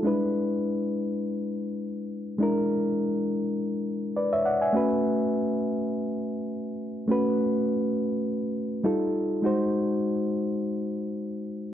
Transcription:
0.03 2.35 G#3 medium
0.03 2.35 D4 medium
0.03 2.36 E4 medium
0.03 2.37 B4 medium
2.39 4.70 G#3 medium
2.39 4.71 D4 medium
2.39 4.71 E4 medium
2.43 4.14 A#4 medium
4.17 4.32 B4 soft
4.17 4.31 D5 medium
4.33 4.45 C#5 medium
4.33 4.45 E5 medium
4.45 4.61 D5 medium
4.45 4.60 F#5 medium
4.62 4.89 E5 medium
4.62 4.89 G#5 medium
4.73 7.04 A3 medium
4.73 7.05 C#4 medium
4.73 7.05 F#4 medium
4.73 7.06 B4 medium
7.08 8.81 A3 medium
7.08 8.81 C#4 medium
7.08 8.82 F#4 medium
7.08 8.83 B4 medium
8.84 9.43 G3 medium
8.84 9.43 D#4 medium
8.84 9.43 F4 medium
8.84 9.44 A4 medium
9.42 11.73 G#3 medium
9.42 11.73 D#4 medium
9.42 11.73 F#4 medium
9.42 11.73 C5 medium

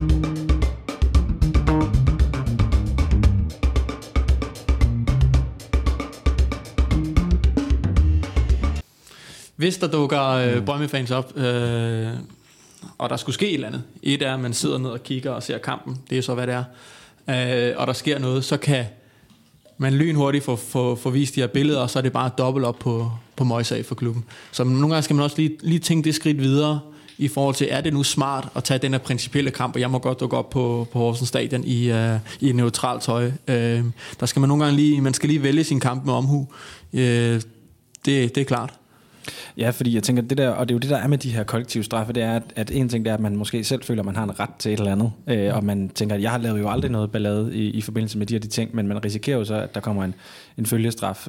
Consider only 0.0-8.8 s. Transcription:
0.00 0.58 D#3 medium
0.09 kick loud
0.09 closed hi-hat medium
0.24 cross-stick medium
0.36 closed hi-hat medium
0.49 kick medium
0.49 cross-stick medium
0.62 kick medium
0.62 cross-stick medium
0.62 closed hi-hat medium
0.89 cross-stick medium
0.89 closed hi-hat medium
1.02 kick medium
1.02 closed hi-hat soft
1.15 1.28 F3 medium
1.15 kick loud
1.15 cross-stick medium
1.15 closed hi-hat medium
1.29 1.41 E3 medium
1.41 1.54 D#3 medium
1.41 closed hi-hat medium
1.54 1.68 D3 medium
1.54 kick medium
1.54 cross-stick medium
1.54 closed hi-hat soft
1.67 1.80 D#3 medium
1.67 kick medium
1.67 cross-stick medium
1.67 closed hi-hat medium
1.81 1.93 G#2 medium
1.81 cross-stick medium
1.81 closed hi-hat soft
1.94 2.06 C3 medium
1.94 closed hi-hat medium
2.07 2.19 D#3 medium
2.07 kick medium
2.07 cross-stick medium
2.19 2.34 D3 medium
2.19 kick loud
2.19 closed hi-hat medium
2.34 2.46 C3 medium
2.34 cross-stick medium
2.34 closed hi-hat soft
2.46 2.59 A#2 medium
2.46 closed hi-hat medium
2.59 2.72 A2 medium
2.59 kick medium
2.59 cross-stick medium
2.72 2.86 G#2 medium
2.72 kick medium
2.72 cross-stick medium
2.72 closed hi-hat medium
2.86 2.98 C2 soft
2.86 closed hi-hat soft
2.98 3.11 D#2 medium
2.98 cross-stick medium
2.98 closed hi-hat medium
3.11 3.24 G#2 medium
3.11 kick medium
3.23 3.38 G2 medium
3.23 kick loud
3.23 cross-stick medium
3.23 closed hi-hat medium
3.39 3.46 D#2 medium
3.50 closed hi-hat medium
3.63 kick medium
3.63 cross-stick medium
3.63 closed hi-hat soft
3.76 kick medium
3.76 cross-stick medium
3.76 closed hi-hat medium
3.89 cross-stick medium
4.02 closed hi-hat medium
4.16 kick medium
4.16 cross-stick medium
4.28 kick loud
4.28 closed hi-hat medium
4.42 cross-stick medium
4.55 closed hi-hat medium
4.69 kick medium
4.69 cross-stick medium
4.81 5.08 A#2 medium
4.81 kick medium
4.81 cross-stick medium
4.81 closed hi-hat medium
5.07 5.33 C3 medium
5.07 cross-stick medium
5.07 closed hi-hat medium
5.21 kick medium
5.21 closed hi-hat soft
5.34 kick loud
5.34 cross-stick medium
5.34 closed hi-hat medium
5.60 closed hi-hat medium
5.73 kick medium
5.73 cross-stick medium
5.73 closed hi-hat soft
5.86 kick medium
5.86 cross-stick medium
5.86 closed hi-hat medium
6.00 cross-stick medium
6.00 closed hi-hat soft
6.13 closed hi-hat medium
6.26 kick medium
6.26 cross-stick medium
6.38 kick loud
6.38 closed hi-hat medium
6.52 cross-stick medium
6.52 closed hi-hat soft
6.65 closed hi-hat medium
6.78 kick medium
6.78 cross-stick medium
6.91 7.16 D#3 medium
6.91 kick medium
6.91 cross-stick medium
6.91 closed hi-hat medium
7.04 closed hi-hat soft
7.17 7.33 F3 medium
7.17 cross-stick medium
7.17 closed hi-hat medium
7.31 kick medium
7.44 kick loud
7.57 snare medium
7.70 kick medium
7.84 floor tom medium
7.97 8.16 D#2 medium
7.97 kick medium
7.97 cross-stick medium
7.97 ride medium
8.23 cross-stick medium
8.23 ride medium
8.36 8.46 A#1 medium
8.36 kick medium
8.36 cross-stick medium
8.36 ride medium
8.49 muted upright bass stroke soft
8.49 kick medium
8.49 ride medium
8.62 8.81 D2 medium
8.62 cross-stick medium
8.76 ride medium

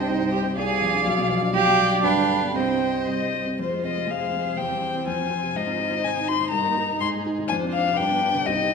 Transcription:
0.00 0.09 C2 medium
0.00 0.21 G2 soft
0.00 0.32 G3 soft
0.00 0.16 C4 soft
0.00 0.53 C5 medium
0.00 0.53 D#5 soft
0.00 0.54 G5 medium
0.08 0.56 C2 medium
0.08 0.31 D#4 medium
0.21 0.40 G2 soft
0.32 0.52 G3 medium
0.32 0.40 G4 medium
0.45 0.57 C4 soft
0.56 1.04 C2 medium
0.56 1.28 G#4 loud
0.56 1.50 D5 medium
0.56 1.50 F5 medium
0.56 1.03 G#5 medium
0.69 0.89 C3 soft
0.82 1.01 F3 medium
0.94 1.06 D4 medium
1.05 1.52 B1 medium
1.05 1.52 F5 medium
1.18 1.37 B2 soft
1.29 1.49 F3 medium
1.42 1.54 D4 soft
1.54 2.02 B1 medium
1.54 2.00 G4 loud
1.54 2.05 D5 medium
1.54 2.00 F5 medium
1.54 2.01 G5 medium
1.68 1.87 B2 soft
1.80 1.99 G3 soft
1.92 2.04 D4 soft
2.03 2.53 G2 medium
2.03 2.53 D4 medium
2.03 2.57 B4 medium
2.03 2.57 F5 medium
2.03 2.54 G5 medium
2.17 2.37 D3 soft
2.30 2.50 G3 soft
2.43 2.55 B3 soft
2.55 3.05 C2 medium
2.55 3.06 C4 medium
2.55 3.38 C5 medium
2.55 3.38 D#5 soft
2.55 3.07 G5 soft
2.69 2.89 G2 soft
2.82 3.02 G3 soft
2.94 3.15 C4 soft
3.07 3.57 C2 soft
3.07 3.56 D#5 medium
3.21 3.41 G2 soft
3.46 3.59 C4 soft
3.58 4.07 F2 soft
3.58 4.54 G#3 soft
3.58 4.09 F4 soft
3.58 5.51 C5 soft
3.58 3.85 C5 soft
3.72 3.91 G#3 soft
3.84 4.03 C4 soft
3.84 4.12 D#5 medium
3.97 4.16 C3 soft
4.08 4.56 F2 soft
4.08 4.61 G#4 soft
4.08 4.59 F5 medium
4.20 4.40 G#3 soft
4.32 4.52 C4 soft
4.46 4.58 C3 soft
4.57 5.05 E2 soft
4.57 5.51 C4 soft
4.57 5.07 G4 medium
4.57 5.06 G5 medium
4.70 4.89 G3 soft
4.81 5.01 C4 soft
4.94 5.06 E3 soft
5.07 5.54 F2 soft
5.07 6.02 F4 soft
5.07 5.58 G#5 medium
5.19 5.38 C4 soft
5.30 5.50 F4 soft
5.42 5.55 C3 soft
5.54 6.02 G#2 soft
5.54 7.46 D#4 soft
5.54 6.48 C5 soft
5.54 6.06 D#5 medium
5.66 5.86 C4 soft
5.79 5.99 D#4 soft
5.90 6.10 D#3 soft
6.04 6.51 G#2 soft
6.04 6.52 D#4 medium
6.04 6.30 G#5 medium
6.16 6.35 C4 soft
6.28 6.48 D#4 soft
6.28 6.50 C6 medium
6.41 6.52 D#3 soft
6.50 6.99 G2 medium
6.50 7.48 D#4 medium
6.50 6.98 A#4 soft
6.50 6.99 A#5 medium
6.66 6.85 A#3 soft
6.77 6.96 D#4 soft
6.89 7.01 G3 soft
7.00 7.47 G#2 medium
7.00 7.46 G#4 soft
7.00 7.09 C6 medium
7.13 7.32 G#3 soft
7.26 7.45 D#4 soft
7.39 7.50 D#3 soft
7.48 7.97 F2 soft
7.48 8.43 D4 medium
7.48 8.00 F4 medium
7.48 7.95 C5 medium
7.48 7.56 G#5 medium
7.63 7.81 C4 soft
7.73 7.94 D4 soft
7.73 7.99 F5 medium
7.88 7.99 C3 soft
7.97 8.46 G2 medium
7.97 8.48 D4 medium
7.97 8.43 B4 medium
7.97 8.48 G5 medium
8.11 8.30 B3 soft
8.23 8.42 D4 soft
8.35 8.47 D3 soft
8.46 8.74 C2 medium
8.46 8.74 C4 medium
8.46 8.74 D#4 medium
8.46 8.74 G4 soft
8.46 8.74 D#5 medium
8.59 8.74 C4 soft

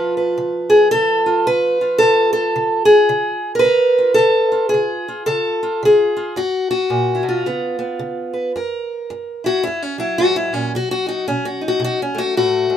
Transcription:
0.00 0.35 C#3 medium
0.00 3.36 F3 medium
0.00 1.26 F4 soft
0.00 0.17 B4 medium
0.17 1.46 B4 soft
0.38 0.88 C#3 medium
0.70 0.91 G#4 medium
0.91 1.43 C#3 medium
0.91 1.46 A4 loud
1.26 1.81 F4 soft
1.47 1.97 C#3 medium
1.47 2.55 B4 medium
1.81 3.62 F4 soft
1.98 2.32 A4 loud
2.02 2.51 C#3 medium
2.33 2.85 A4 medium
2.56 3.05 C#3 medium
2.85 3.55 G#4 medium
3.09 3.59 C#3 medium
3.55 4.14 A#4 medium
3.59 4.70 B4 loud
3.64 4.14 C#3 medium
3.98 4.16 F4 soft
4.14 4.69 A4 loud
4.18 4.68 C#3 medium
4.52 5.05 F4 soft
4.69 5.25 G#4 medium
4.74 5.23 C#3 medium
5.08 5.61 F4 soft
5.26 5.77 C#3 medium
5.26 5.80 A4 loud
5.63 6.15 F4 soft
5.83 6.32 C#3 medium
5.83 6.37 G#4 medium
6.17 6.34 F4 soft
6.36 6.86 F#2 medium
6.36 6.69 F#4 medium
6.71 7.45 F#4 medium
6.90 7.23 A#2 medium
7.15 7.23 E4 medium
7.23 7.44 B2 medium
7.29 8.56 F4 medium
7.46 7.95 C#3 medium
7.46 7.78 B3 soft
7.79 8.51 B3 soft
7.99 8.49 C#3 medium
8.33 8.51 B4 soft
8.56 9.04 F#2 medium
8.56 9.46 A#4 soft
9.10 9.59 F#2 medium
9.44 9.62 E4 soft
9.44 9.63 F#4 loud
9.63 10.15 F#2 medium
9.63 9.82 E4 medium
9.82 9.99 C#4 medium
9.98 12.73 F#3 soft
9.98 10.17 E4 medium
10.18 10.51 G#2 medium
10.18 10.35 F#4 medium
10.36 10.53 E4 medium
10.53 10.73 A#2 medium
10.53 10.71 C#4 medium
10.75 11.23 B2 medium
10.75 10.90 F#4 medium
10.91 11.07 F#4 medium
11.06 11.27 D#4 soft
11.06 11.26 F#4 medium
11.28 11.77 B2 medium
11.28 11.45 C#4 medium
11.45 11.63 F#4 medium
11.61 11.99 D#4 soft
11.68 11.83 F#4 medium
11.80 12.30 B2 medium
11.84 12.00 F#4 loud
12.02 12.18 C#4 medium
12.15 12.77 A3 soft
12.15 12.35 F#4 medium
12.37 12.69 A2 medium
12.37 12.77 F#4 loud
12.70 12.77 G#2 medium

